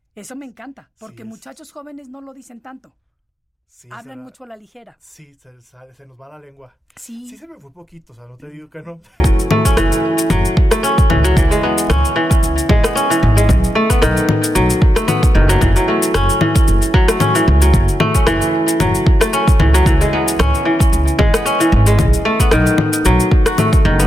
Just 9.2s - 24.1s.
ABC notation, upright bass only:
X:1
M:4/4
L:1/8
Q:"Swing 16ths" 1/4=113
K:F#dor
V:1 name="Upright bass" clef=bass
F,,, z F,,, z F,,, z2 C,, | C,, z C,, z C,, z2 G,,, | B,,, z B,,, z B,,, z2 F,,, | F,,, z F,,, z F,,, z2 C,, |
F,,, z F,,, z F,,, z2 C,, | C,, z C,, z C,, z2 G,,, | B,,, z B,,, z B,,, z2 F,,, |]